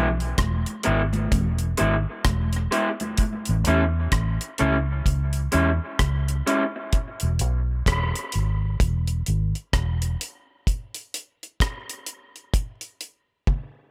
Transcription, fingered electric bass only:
0.00 0.33 B1 medium
0.39 0.63 E1 medium
0.87 1.27 G#1 medium
1.33 1.73 E1 loud
1.81 2.04 G#1 medium
2.26 2.66 E1 loud
3.49 3.64 A1 loud
3.67 4.07 E2 medium
4.13 4.37 A1 medium
4.61 5.01 C#2 medium
5.06 5.47 C#2 loud
5.54 5.78 E2 loud
6.00 6.41 C#2 medium
7.23 7.41 E1 medium
7.41 7.81 B1 medium
7.87 8.12 E1 medium
8.35 8.75 G#1 medium
8.81 9.21 E1 loud
9.28 9.52 G#1 medium
9.74 10.14 E1 loud

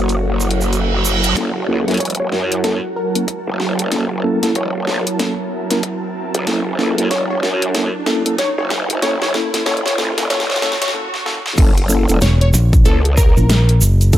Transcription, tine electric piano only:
0.00 1.34 A#3 medium
0.00 1.34 C#4 medium
0.00 1.34 E4 medium
0.00 1.34 A4 medium
1.37 1.49 A#3 medium
1.37 1.49 C#4 medium
1.37 1.49 E4 medium
1.37 1.49 A4 medium
1.68 1.83 A#3 medium
1.68 1.83 C#4 medium
1.68 1.83 E4 medium
1.68 1.83 A4 medium
1.88 1.96 A#3 medium
1.88 1.96 C#4 medium
1.88 1.96 E4 medium
1.88 1.96 A4 medium
2.64 2.77 A#3 medium
2.64 2.77 C#4 medium
2.64 2.77 E4 medium
2.64 2.77 A4 medium
3.15 3.24 A#3 medium
3.15 3.24 C#4 medium
3.15 3.24 E4 medium
3.15 3.24 A#4 medium
3.92 4.04 A#3 medium
3.92 4.04 C#4 medium
3.92 4.04 E4 medium
3.92 4.04 A4 medium
4.24 4.38 A#3 medium
4.24 4.38 C#4 medium
4.24 4.38 E4 medium
4.24 4.39 A4 medium
4.43 4.51 A#3 medium
4.43 4.51 C#4 medium
4.43 4.51 E4 medium
4.43 4.51 A4 medium
5.19 5.32 A#3 medium
5.19 5.32 C#4 medium
5.19 5.32 E4 medium
5.19 5.32 A4 medium
5.71 5.79 A#3 medium
5.71 5.79 C#4 medium
5.71 5.79 E4 medium
5.71 5.79 A#4 medium
6.47 6.60 A#3 medium
6.47 6.60 C#4 medium
6.47 6.60 E4 medium
6.47 6.60 A4 medium
6.79 6.94 A#3 medium
6.79 6.94 C#4 medium
6.79 6.94 E4 medium
6.79 6.94 A4 medium
6.98 7.06 A#3 medium
6.98 7.06 C#4 medium
6.98 7.06 E4 medium
6.98 7.06 A4 medium
7.75 7.87 A#3 medium
7.75 7.87 C#4 medium
7.75 7.87 E4 medium
7.75 7.87 A4 medium
8.07 8.21 A#3 medium
8.07 8.21 C#4 medium
8.07 8.21 E4 medium
8.07 8.21 A4 medium
8.26 8.34 A#3 medium
8.26 8.34 C#4 medium
8.26 8.34 E4 medium
8.26 8.34 A4 medium
9.02 9.15 A#3 medium
9.02 9.15 C#4 medium
9.02 9.15 E4 medium
9.02 9.15 A4 loud
9.34 9.49 A#3 medium
9.34 9.49 C#4 medium
9.34 9.49 E4 medium
9.34 9.49 A4 medium
9.54 9.62 A#3 medium
9.54 9.62 C#4 medium
9.54 9.62 E4 medium
9.54 9.62 A4 medium
9.66 9.79 A#3 loud
9.66 9.79 C#4 medium
9.66 9.79 E4 medium
9.66 9.79 A4 loud
9.98 10.13 A#3 medium
9.98 10.13 C#4 medium
9.98 10.13 E4 medium
9.98 10.13 A4 medium
10.18 10.26 A#3 medium
10.18 10.26 C#4 medium
10.18 10.26 E4 medium
10.18 10.26 A4 medium
10.30 10.43 A#3 medium
10.30 10.43 C#4 medium
10.30 10.43 E4 medium
10.30 10.43 A4 loud
10.62 10.75 A#3 medium
10.62 10.75 C#4 medium
10.62 10.75 E4 medium
10.62 10.75 A4 loud
10.94 11.07 A#3 medium
10.94 11.07 C#4 medium
10.94 11.07 E4 medium
10.94 11.07 A4 loud
11.26 11.38 A#3 loud
11.26 11.38 C#4 medium
11.26 11.38 E4 medium
11.26 11.38 A4 loud
11.58 11.70 A#3 medium
11.58 11.70 C#4 medium
11.58 11.70 E4 medium
11.58 11.70 A4 loud
11.90 12.04 A#3 medium
11.90 12.04 C#4 medium
11.90 12.04 E4 medium
11.90 12.04 A4 medium
12.09 12.17 A#3 medium
12.09 12.17 C#4 medium
12.09 12.17 E4 medium
12.09 12.17 A4 medium
12.85 12.98 A#3 medium
12.85 12.98 C#4 medium
12.85 12.98 E4 medium
12.85 12.98 A4 medium
13.37 13.45 A#3 medium
13.37 13.45 C#4 medium
13.37 13.45 E4 medium
13.37 13.45 A#4 medium
14.13 14.18 A#3 loud
14.13 14.18 C#4 medium
14.13 14.18 E4 medium
14.13 14.18 A4 loud

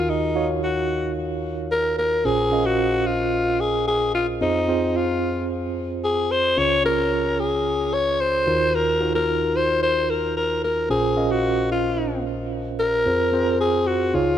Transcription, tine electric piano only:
0.00 1.94 D#2 medium
0.00 1.94 D#3 medium
0.00 0.31 D#4 medium
0.00 0.31 F4 medium
0.00 0.32 F#4 medium
0.00 0.32 A#4 medium
0.35 1.35 D#4 medium
0.35 1.35 F#4 medium
0.35 1.36 C#5 medium
0.35 1.35 F5 medium
2.25 4.37 A#1 medium
2.25 4.38 A#2 medium
2.25 2.50 C#4 medium
2.25 2.50 F4 medium
2.25 2.50 A#4 medium
2.25 2.50 C5 medium
2.52 3.51 C#4 medium
2.52 3.52 A#4 medium
2.52 3.52 D#5 medium
2.52 3.52 F5 medium
4.41 6.54 F2 medium
4.41 4.66 C4 medium
4.41 4.66 F4 medium
4.41 4.66 G#4 medium
4.41 4.67 C5 medium
4.68 5.68 C4 medium
4.68 5.68 F4 medium
4.68 5.68 G#4 medium
4.68 5.68 C5 medium
6.57 8.43 C#2 medium
6.57 8.43 C#3 medium
6.57 6.82 C#4 medium
6.57 6.82 F4 medium
6.57 6.83 G#4 medium
6.57 6.83 C#5 medium
6.84 7.84 C#4 medium
6.84 7.84 F4 medium
6.84 7.84 G#4 medium
6.84 7.84 C#5 medium
8.46 10.59 D#2 medium
8.46 10.59 D#3 medium
8.46 8.96 D#4 medium
8.46 8.96 F4 medium
8.46 8.97 F#4 medium
8.46 8.97 A#4 medium
9.00 10.00 D#4 medium
9.00 10.00 F4 medium
9.00 10.00 F#4 medium
9.00 10.01 A#4 medium
10.90 13.02 A#1 medium
10.90 13.02 A#2 medium
10.90 11.15 C#4 medium
10.90 11.15 F4 medium
10.90 11.15 A#4 medium
10.90 11.15 C5 medium
11.16 12.16 C#4 medium
11.16 12.17 A#4 medium
11.16 12.17 D#5 medium
11.16 12.16 F5 medium
13.06 14.10 F2 medium
13.06 13.31 C4 medium
13.06 13.31 F4 medium
13.06 13.31 G#4 medium
13.06 13.31 C5 medium
13.32 14.14 C4 medium
13.32 14.13 F4 medium
13.32 14.13 G#4 medium
13.32 14.15 C5 medium
14.14 14.38 C#2 medium
14.14 14.38 C#3 medium
14.14 14.38 D#4 medium
14.14 14.38 F4 medium
14.14 14.38 G#4 medium
14.14 14.38 C#5 medium

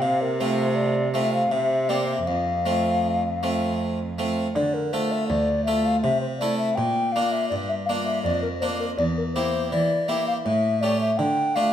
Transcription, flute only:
0.02 0.23 F5 medium
0.21 0.41 A#4 medium
0.40 0.77 C5 medium
0.76 1.12 D5 medium
1.13 1.31 E5 medium
1.33 1.53 F5 medium
1.52 1.91 E5 medium
1.89 2.08 D5 soft
2.09 2.28 E5 soft
2.27 3.80 F5 medium
4.55 4.75 D5 medium
4.74 4.94 A#4 medium
4.93 5.13 C5 soft
5.12 5.27 E5 medium
5.28 5.64 D5 medium
5.65 5.87 E5 medium
5.85 6.00 F5 medium
6.01 6.20 E5 medium
6.21 6.27 C5 medium
6.39 6.58 D5 medium
6.58 6.77 E5 medium
6.75 7.14 G5 medium
7.12 7.33 F5 medium
7.32 7.48 E5 medium
7.49 7.55 D5 medium
7.69 7.75 E5 medium
7.86 7.92 F5 medium
8.05 8.22 E5 medium
8.23 8.42 D5 medium
8.42 8.48 A#4 medium
8.60 8.66 C5 medium
8.79 8.85 A#4 soft
8.98 9.04 D5 medium
9.17 9.23 A#4 medium
9.34 9.71 C5 medium
9.71 10.10 D5 medium
10.09 10.27 E5 medium
10.28 10.34 F5 medium
10.45 10.83 E5 medium
10.81 11.00 D5 medium
11.01 11.19 E5 medium
11.18 11.57 G5 medium
11.55 11.72 F5 medium

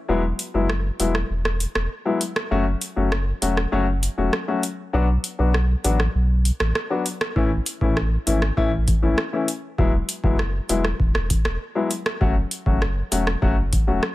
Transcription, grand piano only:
0.09 0.21 F#3 medium
0.09 0.21 G#3 medium
0.09 0.21 B3 medium
0.09 0.21 E4 medium
0.54 0.66 F#3 medium
0.54 0.67 G#3 medium
0.54 0.67 B3 medium
0.54 0.67 E4 medium
1.00 1.12 F#3 medium
1.00 1.12 G#3 medium
1.00 1.12 B3 medium
1.00 1.12 E4 medium
2.05 2.18 F#3 medium
2.05 2.18 G#3 medium
2.05 2.18 B3 medium
2.05 2.18 E4 medium
2.51 2.63 F#3 medium
2.51 2.63 A3 medium
2.51 2.64 C#4 medium
2.51 2.64 F#4 loud
2.96 3.09 F#3 medium
2.96 3.09 A3 medium
2.96 3.09 C#4 medium
2.96 3.09 F#4 medium
3.42 3.54 F#3 medium
3.42 3.54 A3 medium
3.42 3.54 C#4 medium
3.42 3.55 F#4 medium
3.72 3.85 F#3 medium
3.72 3.85 A3 medium
3.72 3.85 C#4 medium
3.72 3.85 F#4 loud
4.18 4.30 F#3 medium
4.18 4.30 A3 medium
4.18 4.30 C#4 medium
4.18 4.30 F#4 medium
4.48 4.60 F#3 medium
4.48 4.60 A3 medium
4.48 4.61 C#4 medium
4.48 4.61 F#4 medium
4.93 5.06 F#3 medium
4.93 5.06 B3 medium
4.93 5.06 D4 medium
4.93 5.06 F#4 loud
5.39 5.51 F#3 medium
5.39 5.51 B3 medium
5.39 5.51 D4 medium
5.39 5.51 F#4 medium
5.84 5.97 F#3 medium
5.84 5.97 B3 medium
5.84 5.97 D4 medium
5.84 5.97 F#4 medium
6.90 7.03 F#3 medium
6.90 7.03 B3 medium
6.90 7.03 D4 medium
6.90 7.03 F#4 medium
7.36 7.48 E3 medium
7.36 7.48 A3 medium
7.36 7.48 C#4 medium
7.36 7.49 E4 medium
7.81 7.94 E3 medium
7.81 7.94 A3 medium
7.81 7.94 C#4 medium
7.81 7.94 E4 medium
8.27 8.39 E3 medium
8.27 8.39 A3 medium
8.27 8.39 C#4 medium
8.27 8.39 E4 medium
8.57 8.69 E3 medium
8.57 8.69 A3 medium
8.57 8.70 C#4 medium
8.57 8.70 E4 loud
9.02 9.15 E3 medium
9.02 9.15 A3 medium
9.02 9.15 C#4 medium
9.02 9.15 E4 medium
9.33 9.45 E3 medium
9.33 9.45 A3 medium
9.33 9.45 C#4 medium
9.33 9.46 E4 medium
9.78 9.91 F#3 medium
9.78 9.91 G#3 medium
9.78 9.91 B3 medium
9.78 9.91 E4 loud
10.24 10.36 F#3 medium
10.24 10.36 G#3 medium
10.24 10.36 B3 medium
10.24 10.36 E4 medium
10.69 10.82 F#3 medium
10.69 10.82 G#3 medium
10.69 10.82 B3 medium
10.69 10.82 E4 medium
11.75 11.88 F#3 medium
11.75 11.88 G#3 medium
11.75 11.88 B3 medium
11.75 11.88 E4 medium
12.21 12.33 F#3 medium
12.21 12.33 A3 medium
12.21 12.33 C#4 medium
12.21 12.33 F#4 loud
12.66 12.79 F#3 medium
12.66 12.79 A3 medium
12.66 12.79 C#4 medium
12.66 12.79 F#4 medium
13.12 13.24 F#3 medium
13.12 13.24 A3 medium
13.12 13.24 C#4 medium
13.12 13.24 F#4 medium
13.42 13.54 F#3 medium
13.42 13.54 A3 medium
13.42 13.54 C#4 medium
13.42 13.55 F#4 loud
13.87 14.00 F#3 medium
13.87 14.00 A3 medium
13.87 14.00 C#4 medium
13.87 14.00 F#4 medium

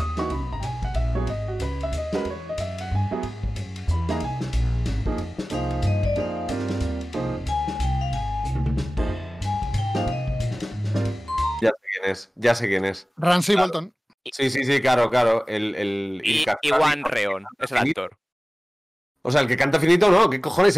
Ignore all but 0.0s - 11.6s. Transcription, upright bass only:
0.00 0.29 D#2 loud
0.30 0.40 C#2 medium
0.40 0.51 B1 medium
0.52 0.61 G#1 medium
0.61 0.93 B1 medium
0.94 1.26 A#1 medium
1.27 1.59 G#1 medium
1.59 1.91 C#2 medium
1.91 2.24 D#2 medium
2.25 2.57 E2 medium
2.57 2.89 F#2 medium
2.91 3.10 G2 loud
3.11 muted upright bass stroke soft
3.23 3.54 G#2 medium
3.55 3.87 F#2 medium
3.88 4.20 E2 medium
4.21 4.52 C2 medium
4.53 4.85 A#1 medium
4.86 5.05 G#1 loud
5.18 5.37 F2 medium
5.37 muted upright bass stroke soft
5.50 5.82 C2 medium
5.83 6.15 G2 medium
6.48 6.80 G2 medium
6.80 7.12 D#2 medium
7.15 7.26 C2 medium
7.25 7.35 G#1 medium
7.35 7.45 F1 medium
7.45 7.78 D2 medium
7.79 8.10 C2 medium
8.11 8.43 G#1 medium
8.43 8.76 C2 medium
8.76 9.07 D#2 medium
9.08 9.40 F2 medium
9.40 9.54 G2 medium
9.52 9.62 D#2 medium
9.63 9.73 C2 medium
9.73 10.06 G#2 loud
10.06 10.38 C3 medium
10.40 10.58 A#2 medium
10.58 muted upright bass stroke soft
10.71 11.04 G#2 loud
11.05 11.37 D#2 medium
11.37 11.61 D2 medium

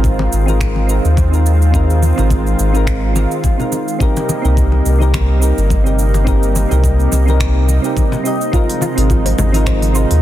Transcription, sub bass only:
0.00 0.28 G#1 medium
0.33 1.00 G#1 medium
1.05 2.13 D#2 medium
2.18 2.55 G#1 loud
2.59 3.26 G#1 medium
4.45 4.81 C2 loud
4.85 5.52 C2 medium
5.57 6.65 G1 medium
6.71 7.08 C2 loud
7.12 7.79 C2 medium
8.97 9.34 G#1 loud
9.38 10.05 G#1 medium
10.11 10.21 D#2 medium

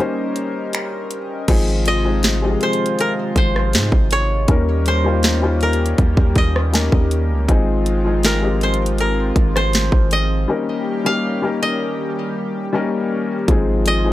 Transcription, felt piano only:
0.00 1.50 G3 medium
0.00 1.50 A#3 medium
0.00 1.50 C#4 medium
0.00 1.50 D#4 medium
0.00 1.50 A#4 medium
0.00 1.16 C5 medium
1.48 1.92 F3 medium
1.48 1.92 G#3 medium
1.48 1.93 C4 medium
1.48 1.93 D#4 medium
1.48 1.93 G#4 loud
2.04 2.34 F3 medium
2.04 2.34 G#3 medium
2.04 2.34 C4 medium
2.04 2.35 D#4 medium
2.04 2.35 G#4 medium
2.42 3.59 F3 medium
2.42 3.59 G#3 medium
2.42 3.59 C4 medium
2.42 3.60 D#4 medium
2.42 2.50 G4 medium
2.51 3.63 G#4 medium
4.48 4.92 G3 medium
4.48 4.92 A#3 medium
4.48 4.93 C#4 medium
4.48 4.93 D#4 medium
4.48 4.93 A#4 medium
5.04 5.34 G3 medium
5.04 5.34 A#3 medium
5.04 5.34 C#4 medium
5.04 5.35 D#4 medium
5.04 5.35 F4 medium
5.42 6.59 G3 medium
5.42 6.59 A#3 medium
5.42 6.59 C#4 medium
5.42 6.60 D#4 medium
5.42 6.60 F4 medium
6.73 7.33 G3 medium
6.73 7.33 A#3 medium
6.73 7.34 C#4 medium
6.73 7.34 D#4 medium
6.73 7.34 A#4 medium
7.48 7.92 F3 medium
7.48 7.92 G#3 medium
7.48 7.93 C4 medium
7.48 7.93 D#4 medium
7.48 7.93 G#4 loud
8.04 8.34 F3 medium
8.04 8.34 G#3 medium
8.04 8.34 C4 medium
8.04 8.35 D#4 medium
8.04 8.35 G#4 medium
8.42 9.59 F3 medium
8.42 9.59 G#3 medium
8.42 9.59 C4 medium
8.42 9.60 D#4 medium
8.42 9.60 G4 medium
10.48 10.92 G3 medium
10.48 10.92 A#3 medium
10.48 10.93 C#4 medium
10.48 10.93 D#4 medium
10.48 10.93 A#4 medium
11.04 11.34 G3 medium
11.04 11.34 A#3 medium
11.04 11.34 C#4 medium
11.04 11.35 D#4 medium
11.04 11.35 G4 medium
11.42 12.59 G3 medium
11.42 12.59 A#3 medium
11.42 12.59 C#4 medium
11.42 12.60 D#4 medium
11.42 12.60 A#4 medium
12.73 13.33 G3 medium
12.73 13.33 A#3 medium
12.73 13.34 C#4 medium
12.73 13.34 D#4 medium
12.73 13.34 A#4 loud
13.48 13.92 F3 medium
13.48 13.92 G#3 medium
13.48 13.93 C4 medium
13.48 13.93 D#4 medium
13.48 13.93 G#4 loud
14.04 14.12 F3 medium
14.04 14.12 G#3 medium
14.04 14.12 C4 medium
14.04 14.12 D#4 medium
14.04 14.12 G#4 medium

